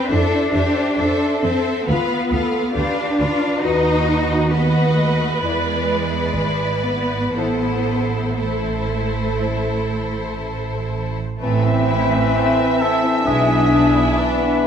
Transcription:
Already playing: viola section B4
0.09 double bass section F2, cello section D4, french horn section E4 A4, violin section A4 C5 E5, viola section A4
0.53 double bass section F2, viola section G4, violin section A4 C5 E5
0.98 double bass section F2, violin section A4 C5 E5, viola section A4
1.43 double bass section F2, cello section C4, violin section A4 C5 E5
1.87 double bass section D2, cello section B3, french horn section F4 B4, violin section F4 B4 F5, viola section B4
2.31 double bass section D2, violin section F4 B4 F5, viola section A4
2.75 double bass section D2, cello section D4, violin section F4 B4 F5, viola section G4
3.20 double bass section D2, viola section F4, violin section F4 B4 F5
3.63 double bass section D#2, cello section D#4, viola section F#4, violin section F#4 B4 D#5, french horn section F#4 B4
4.52 cello section B3, violin section F#4 B4 D#5, viola section B4
4.97 cello section A3
5.42 double bass section E2, cello section G#3, violin section E4 B4 D5, french horn section E4 D5
6.36 double bass section G#1, viola section B4
6.85 cello section B3
7.36 double bass section A1, cello section B3, violin section E4 A4 C5, french horn section E4 C5, viola section A4
8.39 cello section A3, violin section E4 A4 C5
9.40 french horn section E4 C5
11.41 double bass section A1, cello section A2, bassoon E3, violin section A3 E5, clarinet C4, viola section C4, french horn section C4 E4, cor anglais B4, flute section E5
11.66 violin section C4
11.89 violin section E4
12.13 violin section C4
12.36 violin section A3
12.59 violin section C4
12.80 violin section E4, cor anglais A4
13.05 violin section C4
13.26 double bass section B1, cello section B2, bassoon E3, violin section G#3, clarinet D4, viola section D4, french horn section D4, cor anglais G#4, flute section E5
13.50 violin section B3
13.74 violin section D4
13.96 violin section E4
14.17 bassoon E3, clarinet D4, violin section D4, cor anglais B4, flute section E5
14.41 violin section B3
14.63 violin section G#3

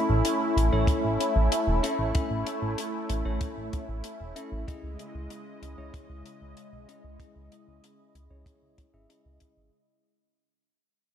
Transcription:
Already playing: analog synth pad A3 C#4 E4, tine electric piano C#4 E4 A4 E5
0.09 analog synth bass A1
0.25 closed hi-hat
0.57 analog synth bass A1, closed hi-hat
0.73 analog synth bass A1, tine electric piano C#4 E4 A4 C#5
0.87 kick, closed hi-hat
1.04 analog synth bass A1
1.21 closed hi-hat
1.36 analog synth bass A1
1.52 closed hi-hat
1.67 analog synth bass E1
1.83 tine electric piano C#4 E4 A4 E5, closed hi-hat
1.99 analog synth bass A1
2.15 tine electric piano C#4 E4 A4 E5, kick, closed hi-hat
2.30 analog synth bass A1
2.47 closed hi-hat
2.62 analog synth bass A1
2.78 closed hi-hat
3.09 analog synth bass A1, closed hi-hat
3.25 analog synth bass A1, tine electric piano C#4 E4 A4 C#5
3.41 kick, closed hi-hat
3.57 analog synth bass A1
3.73 kick, closed hi-hat
3.89 analog synth bass A1
4.04 closed hi-hat
4.20 analog synth bass E1
4.36 tine electric piano C#4 E4 A4 E5, closed hi-hat
4.52 analog synth bass A1
4.68 analog synth pad C#3 G#3 D#5, tine electric piano C#4 E4 G#4 D#5, kick, closed hi-hat
4.83 analog synth bass C#2
4.99 closed hi-hat
5.15 analog synth bass C#2
5.30 closed hi-hat
5.62 analog synth bass C#2, closed hi-hat
5.78 analog synth bass C#2, tine electric piano C#4 E4 G#4 C#5
5.94 kick, closed hi-hat
6.09 analog synth bass C#2
6.26 closed hi-hat
6.41 analog synth bass C#2
6.57 closed hi-hat
6.73 analog synth bass B1
6.89 tine electric piano C#4 E4 G#4 D#5, closed hi-hat
7.04 analog synth bass C#2
7.20 tine electric piano C#4 E4 G#4 D#5, kick, closed hi-hat
7.36 analog synth bass C#2
7.52 closed hi-hat
7.67 analog synth bass C#2
7.84 closed hi-hat
8.15 analog synth bass C#2, closed hi-hat
8.30 analog synth bass C#2, tine electric piano C#4 E4 G#4 C#5
8.46 kick, closed hi-hat
8.62 analog synth bass C#2
8.78 kick, closed hi-hat
8.94 analog synth bass G#1, tine electric piano C#4 E4 G#4 E5
9.10 tine electric piano C#4 E4 G#4 D#5, closed hi-hat
9.25 analog synth bass C#2
9.40 kick, closed hi-hat
9.57 analog synth bass G#1

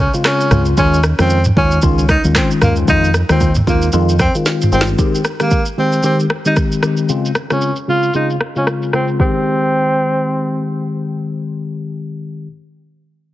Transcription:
0.00 tenor saxophone C#4
0.14 tine electric piano C#3 G#3 C4 F4, shaker
0.25 tenor saxophone C#4, cross-stick, clap, shaker
0.40 shaker
0.51 fingered electric bass C#2, tine electric piano C#3 G#3 C4 F4, cross-stick, mid tom, shaker
0.65 shaker
0.77 fingered electric bass D#2, tine electric piano D#3 G#3 C#4 F4, tenor saxophone C#4, kick, shaker
0.94 shaker
1.03 cross-stick, shaker
1.19 fingered electric bass F2, tine electric piano D#3 G#3 C#4 F4, tenor saxophone C4, cross-stick, shaker
1.30 shaker
1.44 mid tom, shaker
1.56 fingered electric bass D#2, tine electric piano D#3 G#3 C#4 F4, tenor saxophone C#4, kick
1.71 shaker
1.82 fingered electric bass C#2, tine electric piano D#3 G#3 C#4 F4, kick, shaker
1.99 shaker
2.09 tenor saxophone D#4, kick, cross-stick, shaker
2.24 fingered electric bass D#2, tine electric piano D#3 G#3 C#4 F4, shaker
2.35 tenor saxophone C4, kick, cross-stick, clap, shaker
2.51 shaker
2.62 fingered electric bass D#2, tine electric piano D#3 G#3 C#4 F4, tenor saxophone A#3, cross-stick, mid tom, shaker
2.76 shaker
2.88 fingered electric bass F2, tine electric piano D#3 G#3 C4 F4, tenor saxophone D#4, kick, shaker
3.05 shaker
3.14 cross-stick, shaker
3.29 fingered electric bass D#2, tine electric piano D#3 G#3 C4 F4, tenor saxophone C4, cross-stick, shaker
3.41 kick, shaker
3.55 mid tom, shaker
3.67 fingered electric bass D#2, tine electric piano D#3 G#3 C4 F4, tenor saxophone A#3, kick, shaker
3.82 shaker
3.92 fingered electric bass F2, tine electric piano D#3 G#3 C4 F4, shaker
4.09 shaker
4.19 tenor saxophone C4, kick, cross-stick, shaker
4.35 tine electric piano D#3 G#3 C4 F4, shaker
4.46 snare, shaker
4.61 mid tom, shaker
4.72 fingered electric bass G1, tine electric piano D#3 G#3 C4 F4, tenor saxophone C4, shaker
4.81 snare
4.87 shaker
4.98 tine electric piano D#3 G#3 C4 G4, kick, shaker
5.15 shaker
5.25 cross-stick, shaker
5.40 tine electric piano D#3 G#3 C4 G4, tenor saxophone A#3, cross-stick, shaker
5.51 kick, shaker
5.66 shaker
5.77 tine electric piano D#3 G#3 C4 G4, tenor saxophone C4
5.93 shaker
6.03 tine electric piano D#3 G#3 C4 G4, tenor saxophone C4, shaker
6.20 shaker
6.30 cross-stick
6.45 tine electric piano D#3 G#3 C4 G4, tenor saxophone D#4, shaker
6.56 kick, cross-stick, shaker
6.72 shaker
6.83 tine electric piano D#3 G#3 C4 G4, cross-stick, shaker
6.97 shaker
7.09 tine electric piano C#3 G#3 C4 F4, shaker
7.26 shaker
7.35 cross-stick, shaker
7.50 tine electric piano C#3 G#3 C4 F4, tenor saxophone C#4, cross-stick, shaker
7.62 shaker
7.76 shaker
7.88 tine electric piano C#3 G#3 C4 F4, tenor saxophone F4
8.03 shaker
8.14 tine electric piano C#3 G#3 C4 F4, tenor saxophone D#4, shaker
8.30 shaker
8.41 cross-stick
8.56 tine electric piano C#3 G#3 C4 F4, tenor saxophone C#4, shaker
8.67 cross-stick, shaker
8.83 shaker
8.93 tine electric piano C#3 G#3 C4 F4, tenor saxophone C4, cross-stick, shaker
9.08 shaker
9.19 tine electric piano D#3 G#3 C4 G4, tenor saxophone C4, kick

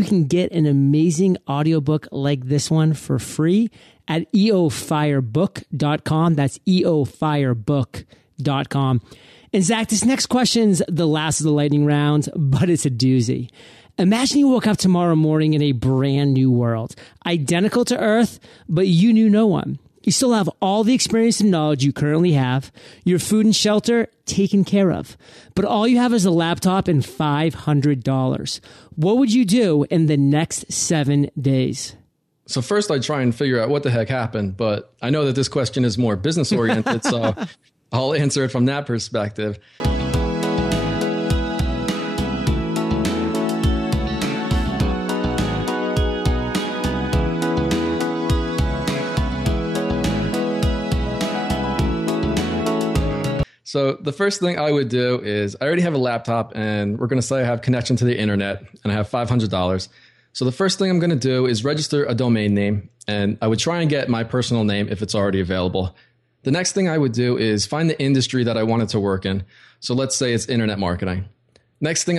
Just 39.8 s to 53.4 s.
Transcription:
Already playing: clean electric guitar E3 C#4 G#4, tine electric piano B3 C#4 E4 G#4 A4 B4, ambient pad B4 E5 G#5 C#6
39.85 slap bass C#2, clean electric guitar B3, kick, closed hi-hat
39.99 slap bass C2
40.13 slap bass C#2, clean electric guitar E3, tine electric piano G#3 B3 E4 G#4 B4, ambient pad B4 E6, kick, closed hi-hat
40.42 tine electric piano G#3 B3 E4 G#4 B4, clean electric guitar C#4, closed hi-hat
40.57 slap bass B1
40.72 slap bass G#1, clean electric guitar G#4, snare, closed hi-hat, tambourine
41.01 tine electric piano G#3 B3 E4 G#4 B4, clean electric guitar C#4, closed hi-hat
41.30 clean electric guitar G#4, kick, closed hi-hat
41.59 slap bass B1, clean electric guitar C#4, kick, closed hi-hat
41.88 clean electric guitar G#4, snare, closed hi-hat, tambourine
42.18 slap bass C2, clean electric guitar B3, closed hi-hat
42.46 slap bass C#2, clean electric guitar E3, tine electric piano A3 C#4 E4 F#4 A4, ambient pad C#5 F#5 A5 E6, kick, closed hi-hat
42.76 tine electric piano A3 C#4 E4 F#4 A4, clean electric guitar C#4, closed hi-hat
42.91 slap bass C#2
43.05 slap bass E2, clean electric guitar A4, snare, closed hi-hat, tambourine
43.34 tine electric piano A3 C#4 E4 F#4 A4, clean electric guitar C#4, closed hi-hat
43.49 closed hi-hat
43.63 clean electric guitar A4, kick, closed hi-hat
43.92 slap bass C#2, clean electric guitar B3, kick, closed hi-hat
44.07 clean electric guitar C#4
44.21 slap bass C#3, clean electric guitar A4, snare, closed hi-hat, tambourine
44.51 slap bass E2, clean electric guitar A3, kick, open hi-hat
44.65 slap bass C2
44.79 slap bass C#2, clean electric guitar F#3, tine electric piano B3 D#4 F#4 G#4 B4, ambient pad B4 G#5 D#6, kick, closed hi-hat
45.08 tine electric piano B3 D#4 F#4 G#4 B4, clean electric guitar D#4, closed hi-hat
45.24 slap bass B1
45.38 slap bass G#1, clean electric guitar G#4, snare, closed hi-hat, tambourine
45.67 tine electric piano B3 D#4 F#4 G#4 B4, clean electric guitar D#4, closed hi-hat
45.96 clean electric guitar G#4, kick, closed hi-hat
46.25 slap bass B1, clean electric guitar D#4, kick, closed hi-hat
46.55 clean electric guitar G#4, snare, closed hi-hat, tambourine
46.84 slap bass C2, clean electric guitar B3, closed hi-hat
47.12 slap bass C#2, clean electric guitar E3, tine electric piano B3 C#4 E4 G#4 B4, ambient pad E5 G#5 C#6, kick, closed hi-hat
47.41 tine electric piano B3 C#4 E4 G#4 B4, clean electric guitar C#4, closed hi-hat
47.57 slap bass C#2
47.71 slap bass E2, clean electric guitar G#4, snare, closed hi-hat, tambourine
48.00 tine electric piano B3 C#4 E4 G#4 B4, clean electric guitar C#4, closed hi-hat
48.30 clean electric guitar G#4, kick, closed hi-hat
48.58 slap bass C#2, clean electric guitar C#4, kick, closed hi-hat
48.88 slap bass C#3, clean electric guitar G#4, snare, closed hi-hat, tambourine
49.17 slap bass C#2, clean electric guitar B3, kick, closed hi-hat
49.32 slap bass C2
49.45 slap bass C#2, clean electric guitar E3, tine electric piano G#3 B3 E4 G#4 B4, ambient pad E5 E6, kick, closed hi-hat
49.75 tine electric piano G#3 B3 E4 G#4 C#5, clean electric guitar C#4, closed hi-hat
49.90 slap bass B1
50.04 slap bass G#1, clean electric guitar G#4, snare, closed hi-hat, tambourine
50.33 tine electric piano G#3 B3 E4 G#4 B4, clean electric guitar C#4, closed hi-hat
50.63 clean electric guitar G#4, kick, closed hi-hat
50.92 slap bass B1, clean electric guitar C#4, kick, closed hi-hat
51.06 tine electric piano D#5
51.21 clean electric guitar G#4, tine electric piano E5, snare, closed hi-hat, tambourine
51.35 tine electric piano F#5
51.49 slap bass C2, clean electric guitar B3, tine electric piano G#5, closed hi-hat
51.64 tine electric piano B5
51.78 slap bass C#2, clean electric guitar E3, tine electric piano A3 C#4 E4 F#4 A4, ambient pad C#5 E5 F#5 E6, kick, closed hi-hat
52.07 tine electric piano A3 C#4 E4 F#4 G#4, clean electric guitar C#4, closed hi-hat
52.23 slap bass C#2
52.37 slap bass E2, clean electric guitar F#4, snare, closed hi-hat, tambourine
52.65 tine electric piano A3 C#4 E4 F#4 A4, clean electric guitar C#4, closed hi-hat
52.81 closed hi-hat
52.94 slap bass G#1, clean electric guitar D#3, tine electric piano G#3 C#4 D#4 G#4 C5, ambient pad D#5 G#5 D#6, kick, snare, closed hi-hat
53.02 tine electric piano C#5
53.10 slap bass G#2
53.24 clean electric guitar C#4, closed hi-hat, high tom
53.39 slap bass G#1, high tom

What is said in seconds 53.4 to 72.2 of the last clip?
So the first thing I would do is I already have a laptop and we're going to say I have connection to the internet and I have $500. So the first thing I'm going to do is register a domain name and I would try and get my personal name if it's already available. The next thing I would do is find the industry that I wanted to work in. So let's say it's internet marketing. Next thing